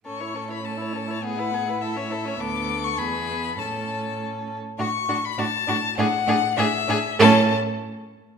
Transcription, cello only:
X:1
M:2/4
L:1/8
Q:1/4=101
K:A
V:1 name="Cello" clef=bass
A,,4- | A,,4 | D,,2 E,,2 | A,,3 z |
A,, A,, A,, A,, | A,, A,, A,, A,, | A,, z3 |]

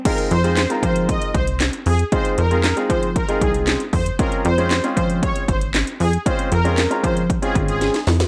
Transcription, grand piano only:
X:1
M:4/4
L:1/16
Q:1/4=116
K:Fm
V:1 name="Grand piano"
[A,CEFA]2 z [A,CEFA] z [A,CEFB]4- [A,CEFB] z6 | [A,CEFA]2 z [A,CEFA] z [A,CEFA]2 z2 [A,CEFA]4 z3 | [A,CDFA]2 z [A,CDFA] z [A,CDFA]4- [A,CDFA] z6 | [A,CDFA]2 z [A,CDFA] z [A,CDFB]2 z2 [A,CDFA]4 z3 |]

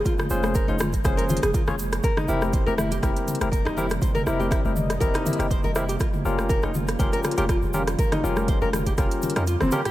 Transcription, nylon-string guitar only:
X:1
M:4/4
L:1/16
Q:"Swing 16ths" 1/4=121
K:Cphr
V:1 name="Nylon-string guitar"
F z3 B E F z c B F A F z3 | B E =E z c B E G E z3 B _E =E z | c B =E G E z3 B _E =E z c B E G | F z3 B E F z c B F G F z3 |
B E F z c B F G F z2 E F C G G |]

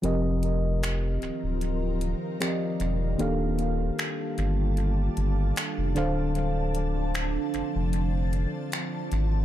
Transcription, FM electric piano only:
X:1
M:4/4
L:1/8
Q:"Swing 16ths" 1/4=76
K:Fmix
V:1 name="FM electric piano"
[F,CGBe]6 [F,CGBde]2 | [E,B,DGAf]6- [E,B,DGAf] [D,DAcf]- | [D,DAcf]6- [D,DAcf] z |]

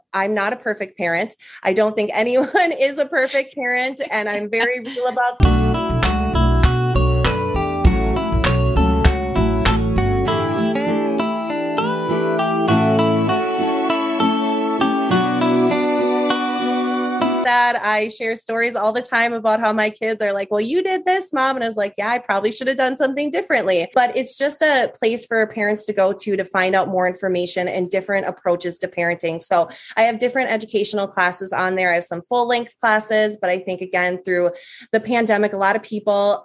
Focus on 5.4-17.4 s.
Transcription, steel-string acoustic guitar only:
X:1
M:4/4
L:1/8
Q:"Swing 16ths" 1/4=99
K:Amix
V:1 name="Steel-string acoustic guitar"
[B,,F,A,DF] [A,DF] [F,A,DF] [A,DF]2 [A,DF] [A,D]2 | [A,,E,F,A,CF] [F,A,CF] [F,A,CF] [F,A,CF]2 [F,A,CF] [F,A,CF]2 | [A,,D,E,A,EG] [E,A,EG] [E,A,EG] [E,A,EG]2 [E,A,EG] [E,A,EG]2 | [A,,E,A,CEA]2 [A,CEA] [A,CEA]2 [A,CEA]2 [A,CEA] |
[B,,F,B,DF]2 [F,B,DF] [B,DF]2 [B,DF]2 [B,DF] |]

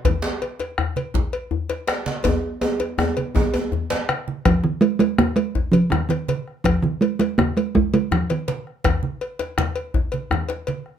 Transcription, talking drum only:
X:1
M:12/8
L:1/8
Q:3/8=109
K:Ebmix
V:1 name="Talking drum" clef=bass
z12 | z12 | F, E, A, A, B, A,2 F, E, E,2 z | F, E, A, A, B, A, A, A, F, E,2 z |
z12 |]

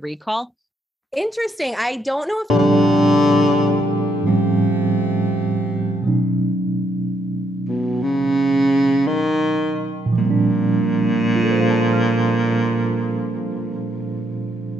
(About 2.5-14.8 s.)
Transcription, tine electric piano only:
X:1
M:4/4
L:1/16
Q:"Swing" 1/4=59
K:Bb
V:1 name="Tine electric piano"
A z12 z3 | z16 | z4 [FAcfac'f']12 |]
V:2 name="Tine electric piano" clef=bass
[B,,F,G,CD]8 [A,,^E,G,^B,^C]8 | [=B,,^F,A,_D^D]16 | [B,,F,G,CD]16 |]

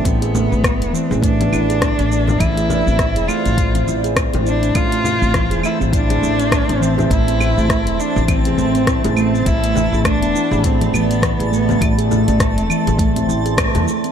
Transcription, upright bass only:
X:1
M:4/4
L:1/16
Q:"Swing 16ths" 1/4=102
K:Am
V:1 name="Upright bass" clef=bass
A,,,3 A,,,2 E,,, z A,,,3 A,,,3 A,,,3 | A,,,3 A,,,2 E,,, z A,,,3 A,,,3 A,,,3 | A,,,3 A,,,2 E,,, z A,,,3 A,,,3 A,,,3 | A,,,3 A,,,2 E,,, z A,,,3 A,,,3 A,,,3 |
A,,,3 A,,,2 E,,, z A,,,3 A,,,3 A,,,3 | A,,,3 A,,,2 E,,, z A,,,3 A,,,3 E,, z2 |]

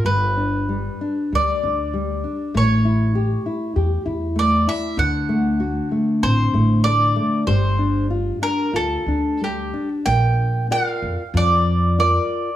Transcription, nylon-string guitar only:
X:1
M:4/4
L:1/8
Q:1/4=96
K:Dphr
V:1 name="Nylon-string guitar"
G, D G, D G, D G, D | A, =E G E G E A, E | D, A, ^F A, C A, A A, | G, D F D F D G, D |
[K:Bb] B,2 [FBd]2 F,2 [FBd]2 |]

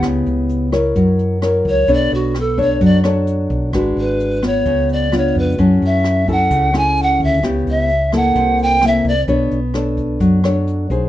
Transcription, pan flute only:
X:1
M:4/4
L:1/8
Q:1/4=130
K:Bdor
V:1 name="Pan flute"
z6 z c | d F A c d z3 | z B2 c2 d c B | z e2 f2 g f e |
z e2 f2 =g e d | z8 |]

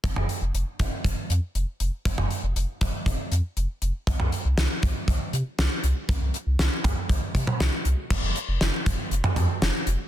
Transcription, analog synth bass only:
X:1
M:4/4
L:1/16
Q:1/4=119
K:Cphr
V:1 name="Analog synth bass" clef=bass
F,,, F,,, z F,,, F,,, z F,,, z F,,, z F,, z F,,, z F,,, z | F,,, F,,, z F,,, F,,, z F,,, z F,,, z F,, z F,,, z F,,, z | C,, C,, z C,, C,, z C,, z C,, z C, z C,, z C,, z | C,, C,, z C,, C,, z C,, z C,, z C, z C,, z C,, z |
F,,, F,,, z F,,, F,,, z F,,, z F,,, z F,, z F,,, z F,,, z |]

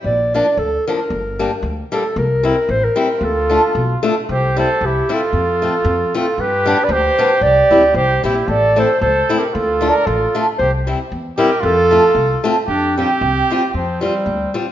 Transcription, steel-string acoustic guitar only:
X:1
M:2/4
L:1/8
Q:"Swing" 1/4=114
K:F
V:1 name="Steel-string acoustic guitar"
z [F,B,D] z [F,B,D] | z [G,B,D] z [G,B,D] | z [G,CE] z [G,CE] | z [A,DF] z [A,DF] |
z [G,CE] z [G,CE] | z [A,CF] z [A,CF] | z [G,=B,D] z [G,B,D] | z [G,CE] z [G,CE] |
z [A,CE] z [A,CE] | z [A,DF] z [A,DF] | z [G,CE] z [G,CE] | z [A,CF] z [A,CF] |
z [G,CF] z [G,CF] | z [G,CF] z [G,CF] |]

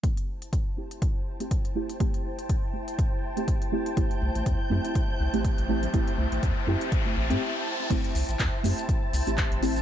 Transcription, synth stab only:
X:1
M:4/4
L:1/16
Q:"Swing 16ths" 1/4=122
K:Am
V:1 name="Synth stab"
[A,CEG]2 z4 [A,CEG]4- [A,CEG] [A,CEG]3 [A,CEG] z | [A,CEG]2 z4 [A,CEG]4- [A,CEG] [A,CEG]3 [A,CEG] z | [A,CEG]2 z4 [A,CEG]4- [A,CEG] [A,CEG]3 [A,CEG] z | [A,CEG]2 z4 [A,CEG]4- [A,CEG] [A,CEG] z4 |
[A,CEG]2 z4 [A,CEG]4- [A,CEG] [A,CEG]3 [A,CEG] z |]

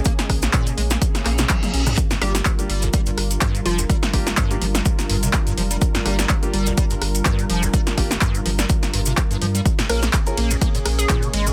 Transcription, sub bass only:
X:1
M:4/4
L:1/8
Q:"Swing 16ths" 1/4=125
K:Gphr
V:1 name="Sub bass" clef=bass
z B,,, z B,,, z B,,, z B,,, | z G,,, z G,,, z G,,, z F,,, | z G,,, z G,,, z G,,, z F,,, | z G,,, z G,,, z G,,, z F,,, |
z G,,, z G,,, z G,,, z G,, | z B,,, z B,,, z B,,, z A,,, |]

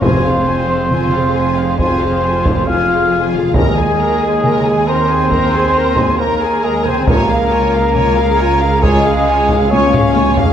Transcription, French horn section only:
X:1
M:4/4
L:1/16
Q:1/4=68
K:Fphr
V:1 name="French horn section"
C8 C4 F4 | A,6 C6 B,2 A, C | B,8 A,4 D4 |]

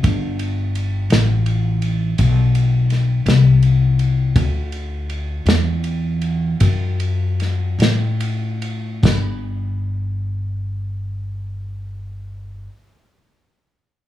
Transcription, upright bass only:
X:1
M:12/8
L:1/8
Q:3/8=52
K:Dmix
V:1 name="Upright bass" clef=bass
G,,,3 A,,,3 B,,,3 C,,3 | D,,3 E,,3 F,,3 A,,3 | G,,,12 |]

